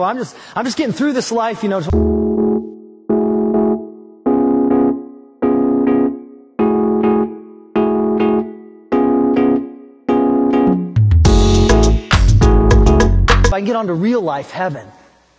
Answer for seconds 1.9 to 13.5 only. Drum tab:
CC |----------------|----------------|----------------|----------------|
HH |----------------|----------------|----------------|----------------|
SH |----------------|----------------|----------------|----------------|
CP |----------------|----------------|----------------|----------------|
SD |----------------|----------------|----------------|----------------|
T1 |----------------|----------------|----------------|------------o---|
T2 |----------------|----------------|----------------|--------------o-|
FT |----------------|----------------|----------------|---------------o|
BD |----------------|----------------|----------------|----------------|

CC |x---------------|
HH |------o---------|
SH |x-xxx-xxx-xxx-xx|
CP |------x-------x-|
SD |---r------r-r-rr|
T1 |----------------|
T2 |-------o--o-----|
FT |----------------|
BD |o-----o-o-o-----|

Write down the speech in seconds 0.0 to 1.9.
well, I'm just, I'm just getting through this life, you know, so